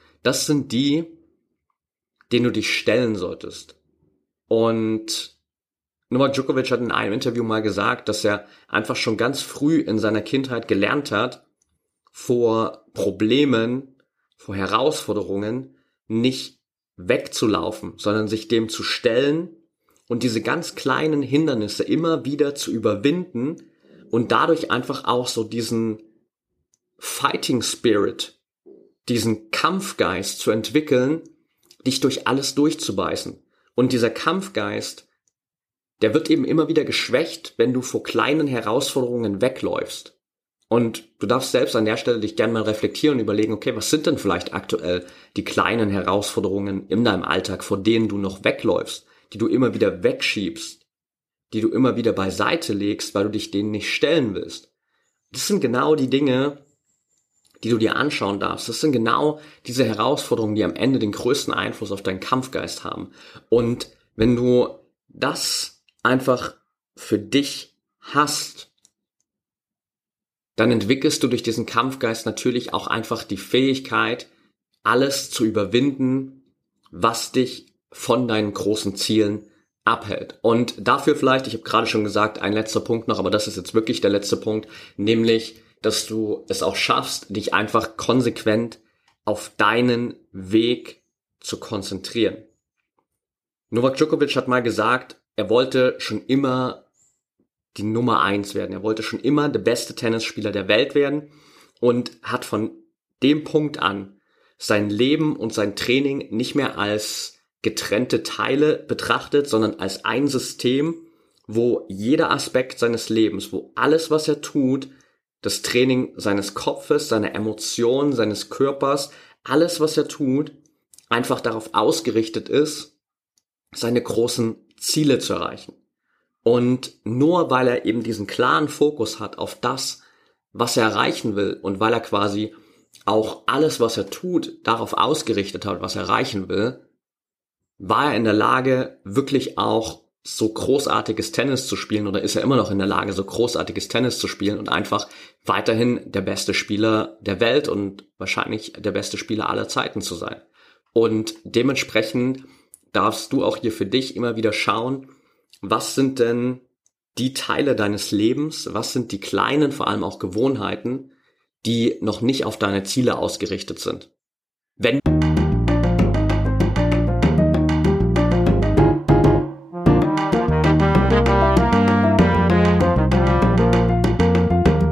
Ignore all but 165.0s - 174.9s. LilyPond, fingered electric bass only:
\new Staff \with { instrumentName = "Fingered electric bass" } { \clef bass \time 4/4 \key ees \major \tempo 4 = 194 ees,4. bes,,4. aes,,4~ | aes,,4. bes,,4. ees,4~ | ees,4. bes,,4. aes,,4 | aes,,8 r8 aes,,8 aes,,8 r4. bes,,8 |
r4. ees,4. c,4~ | c,4. g,4. f,4~ | f,4. c,4. bes,,4~ | bes,,4. f,4 f,8 ees,4 | }